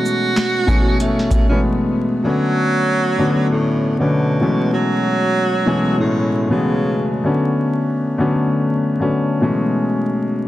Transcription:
Already playing: grand piano B2 E3 F#3 G#3 A3 C#4, tenor saxophone F#4
0.06 shaker
0.37 snare, clap, closed hi-hat
0.66 grand piano B2 E3 F#3 A3 C#4 G#4, kick, shaker
1.00 tenor saxophone A3, closed hi-hat
1.19 snare
1.31 kick, closed hi-hat, shaker
1.49 grand piano B2 E3 F#3 G#3 A3 B3, tenor saxophone C#4
2.24 grand piano D3 F#3 A3 B3 C#4, tenor saxophone F#3
3.18 grand piano D3 F#3 A3 B3 C#4
3.50 tenor saxophone A2
3.99 tenor saxophone B2, grand piano D3 F#3 A3 B3 C#4
4.40 grand piano B2 E3 F#3 G#3 A3 C#4
4.73 tenor saxophone F#3
5.66 grand piano B2 E3 F#3 G#3 A3 C#4
5.99 tenor saxophone A2
6.49 grand piano B2 E3 F#3 G#3 A3 B3, tenor saxophone C#3
7.24 grand piano D3 F#3 A3 B3 C#4
8.18 grand piano D3 F#3 A3 B3 C#4
8.99 grand piano D3 F#3 A3 B3 C#4
9.41 grand piano B2 E3 F#3 G#3 A3 C#4

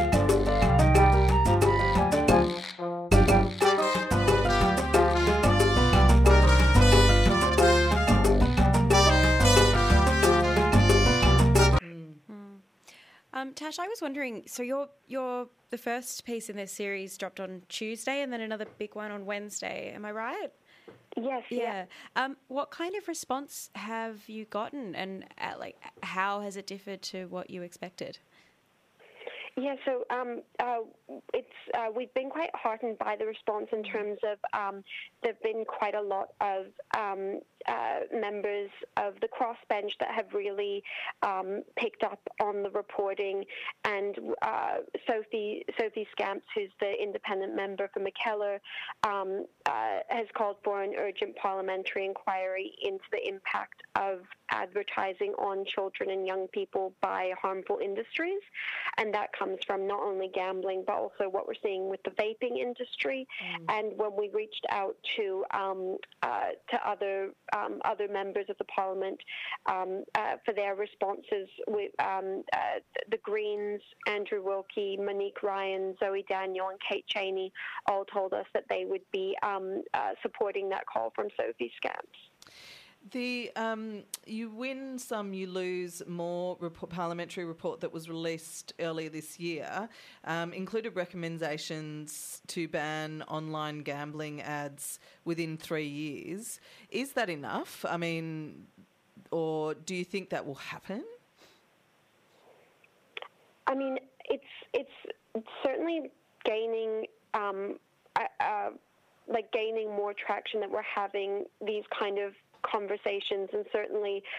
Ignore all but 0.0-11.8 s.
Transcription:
Already playing: flute F5
0.12 upright bass G1, upright piano D3 D4 D5, trombone section F3, flute D5, high conga, low agogo, short guiro, claves, maracas
0.29 cowbell, high conga, long guiro, maracas
0.46 upright piano D3 D4 D5, flute F5, high conga, low agogo, maracas
0.62 upright bass C2, trombone section G3, cowbell, high conga, low timbale, low agogo, short guiro, claves, maracas
0.78 upright piano D#3 D#4 D#5, flute G5, cowbell, high conga, short guiro, maracas
0.95 trombone section G3, cowbell, high conga, low agogo, long guiro, claves, maracas
1.12 upright piano G3 G4 A#4, high conga, maracas
1.28 flute A#5, cowbell, high conga, low agogo, short guiro, maracas
1.45 upright bass G1, upright piano F3 F4 G4, trombone section F3, flute A#5, high conga, low agogo, short guiro, maracas
1.61 flute B5, cowbell, high conga, low conga, low agogo, long guiro, claves, maracas
1.79 upright piano F3 F4 G4, high conga, maracas
1.95 upright bass D2, trombone section G3, flute G#5, cowbell, high conga, low timbale, low agogo, short guiro, maracas
2.12 upright piano D3 D4 D5, flute G5, cowbell, short guiro, maracas
2.28 upright bass D2, trombone section F3, upright piano C4 D4 F4, flute G#5, cowbell, high conga, high timbale, long guiro, claves, maracas
2.79 trombone section F3
3.11 upright bass G1, upright piano D4 F4 G4, flute G5, cowbell, high conga, high timbale, long guiro, claves, maracas
3.28 upright bass G1, trombone section G3, upright piano D4 F4 G4, flute G5, cowbell, high conga, high timbale, long guiro, claves, maracas
3.60 trombone section G3, horn section G4 D5, cowbell, high conga, low agogo, long guiro, claves, maracas
3.77 upright piano D#4 D#5 D#6, horn section D#4 C5, high conga, maracas
3.94 cowbell, high conga, low agogo, short guiro, maracas
4.06 horn section C5
4.10 upright bass G1, trombone section F3, upright piano B3 B4 B5, horn section D4 B4, high conga, low agogo, short guiro, maracas
4.27 cowbell, high conga, low conga, low agogo, long guiro, claves, maracas
4.45 horn section B3 G4, upright piano F4 F5 F6, high conga, low conga, maracas
4.60 upright bass D2, trombone section G3, cowbell, high conga, low agogo, short guiro, maracas
4.77 upright piano C4 C5 C6, horn section C4 G4, cowbell, short guiro, maracas
4.93 trombone section F3, upright piano F3 F4 F5, cowbell, high conga, low agogo, long guiro, claves, maracas
5.10 horn section G#3 F4, high conga, maracas
5.27 upright piano G#3 G#4 G#5, cowbell, high conga, low agogo, short guiro, maracas
5.43 upright bass G1, trombone section F3, upright piano D4 D5 D6, horn section F4 D5, high conga, low agogo, short guiro, claves, maracas
5.60 cowbell, high conga, long guiro, maracas
5.76 upright bass B1, upright piano B3 B4 B5, high conga, low agogo, maracas
5.92 upright bass C2, trombone section G3, cowbell, high conga, low agogo, short guiro, claves, maracas
6.09 upright piano A#3 A#4 A#5, cowbell, high conga, short guiro, maracas
6.25 trombone section G3, horn section D#4 A#4, cowbell, low agogo, long guiro, claves, maracas
6.42 upright piano D#3 C5 D#6, horn section D4 A#4, high conga, maracas
6.58 cowbell, high conga, low agogo, short guiro, maracas
6.74 upright bass G1, trombone section F3, upright piano B3 B4 B5, horn section D4 B4, high conga, low agogo, short guiro, maracas
6.92 cowbell, high conga, low conga, low agogo, long guiro, claves, maracas
7.08 upright piano F4 F5 F6, high conga, low conga, maracas
7.25 upright bass D2, trombone section G3, horn section F4 D5, cowbell, high conga, low agogo, short guiro, maracas
7.41 upright piano C4 C5 C6, cowbell, short guiro, maracas
7.49 horn section F4 D5
7.58 upright piano F3 F4 F5, trombone section F3, horn section F4 C5, cowbell, high conga, low agogo, long guiro, claves, maracas
7.75 high conga, maracas
7.91 upright piano G#3 G#4 G#5, horn section G#4 F5, cowbell, high conga, low agogo, short guiro, maracas
8.07 upright bass G1, trombone section F3, upright piano D4 D5 D6, high conga, low agogo, short guiro, claves, maracas
8.24 cowbell, high conga, long guiro, maracas
8.40 upright bass B1, upright piano B3 B4 B5, high conga, low agogo, maracas
8.57 upright bass C2, trombone section G3, cowbell, high conga, low timbale, low agogo, short guiro, claves, maracas
8.74 upright piano A#3 A#4 A#5, cowbell, high conga, short guiro, maracas
8.90 trombone section G3, horn section G4 D5, cowbell, low agogo, long guiro, claves, maracas
9.06 upright piano D#4 D#5 D#6, horn section D#4 C5, high conga, maracas
9.23 cowbell, high conga, low agogo, short guiro, maracas
9.39 upright bass G1, trombone section F3, upright piano B3 B4 B5, horn section D4 B4, high conga, low agogo, short guiro, maracas
9.56 cowbell, high conga, low conga, low agogo, long guiro, claves, maracas
9.73 horn section B3 G4, upright piano F4 F5 F6, high conga, low conga, maracas
9.90 upright bass D2, trombone section G3, cowbell, high conga, low agogo, short guiro, maracas
10.06 upright piano C4 C5 C6, horn section C4 G4, cowbell, high conga, short guiro, maracas
10.22 upright piano F3 F4 F5, trombone section F3, cowbell, high conga, low agogo, long guiro, claves, maracas
10.40 horn section G#3 F4, high conga, maracas
10.56 upright piano G#3 G#4 G#5, cowbell, high conga, low agogo, short guiro, maracas
10.72 upright bass G1, trombone section F3, upright piano D4 D5 D6, horn section F4 D5, high conga, low agogo, short guiro, claves, maracas
10.89 cowbell, high conga, long guiro, maracas
11.05 upright bass B1, upright piano B3 B4 B5, high conga, low agogo, maracas
11.22 upright bass C2, trombone section G3, cowbell, high conga, low agogo, short guiro, claves, maracas
11.38 upright piano A#3 A#4 A#5, cowbell, high conga, short guiro, maracas
11.55 trombone section G3, horn section D#4 A#4, cowbell, low agogo, long guiro, claves, maracas
11.72 upright piano D#3 C5 D#6, horn section D4 A#4, high conga, maracas

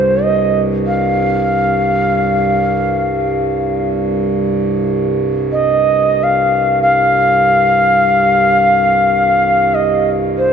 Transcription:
Already playing: harmonium C2 G2, native american-style wooden flute C5
0.23 native american-style wooden flute D#5
0.87 native american-style wooden flute F5
5.52 native american-style wooden flute D#5
6.23 native american-style wooden flute F5
6.82 native american-style wooden flute F5
9.75 native american-style wooden flute D#5
10.38 native american-style wooden flute C5

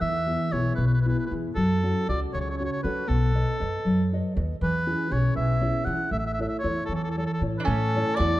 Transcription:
0.00 upright bass E2, nylon-string guitar E3, oboe E5
0.26 nylon-string guitar B3 E4 G#4
0.52 upright bass B1, nylon-string guitar B3 E4 G#4, oboe C#5
0.75 upright bass B1, nylon-string guitar B2, oboe B4
0.87 oboe B4
0.94 oboe B4
1.01 oboe B4
1.05 nylon-string guitar B3 E4 G#4, oboe B4
1.19 oboe B4
1.26 oboe B4
1.30 upright bass E2, nylon-string guitar B3 E4 G#4
1.55 upright bass F#2, nylon-string guitar F#3, oboe A4
1.83 nylon-string guitar C#4 F#4 A4
2.09 upright bass C#2, nylon-string guitar C#4 F#4 A4, oboe D5
2.33 upright bass C#2, nylon-string guitar C#3, oboe C#5
2.41 oboe C#5
2.50 oboe C#5
2.57 nylon-string guitar C#4 F#4 A4, oboe C#5
2.65 oboe C#5
2.73 oboe C#5
2.83 upright bass F#3, nylon-string guitar C#4 F#4 A4, oboe B4
3.07 upright bass B1, nylon-string guitar B3, oboe A4
3.35 nylon-string guitar A4 B4 D#5
3.60 upright bass F#2, nylon-string guitar A4 B4 D#5
3.85 upright bass F#2, nylon-string guitar F#3
4.13 nylon-string guitar A4 B4 D#5
4.36 upright bass D#2, nylon-string guitar A4 B4 D#5
4.61 upright bass E2, nylon-string guitar E3, oboe B4
4.86 nylon-string guitar C#4 E4 G#4
5.10 upright bass B1, nylon-string guitar C#4 E4 G#4, oboe C#5
5.35 upright bass B1, nylon-string guitar B2, oboe E5
5.61 nylon-string guitar C#4 E4 G#4
5.85 upright bass E3, nylon-string guitar C#4 E4 G#4, oboe F#5
6.11 upright bass A1, nylon-string guitar A3, oboe E5
6.19 oboe E5
6.26 oboe E5
6.34 oboe E5
6.39 nylon-string guitar E4 A4 C#5, oboe E5
6.48 oboe E5
6.59 oboe C#5
6.64 upright bass E2, nylon-string guitar E4 A4 C#5
6.86 upright bass E2, oboe A4
6.92 nylon-string guitar E3, oboe A4
7.04 oboe A4
7.11 oboe A4
7.16 nylon-string guitar E4 A4 C#5, oboe A4
7.27 oboe A4
7.33 oboe A4
7.41 upright bass A2, nylon-string guitar E4 A4 C#5
7.58 mandolin D4, oboe B4
7.64 upright bass A2, nylon-string guitar A3, mandolin C#4, oboe A4
7.95 nylon-string guitar E4 A4 C#5
8.16 nylon-string guitar E4 A4, mandolin F#4, oboe D5
8.20 upright bass E2, nylon-string guitar C#5

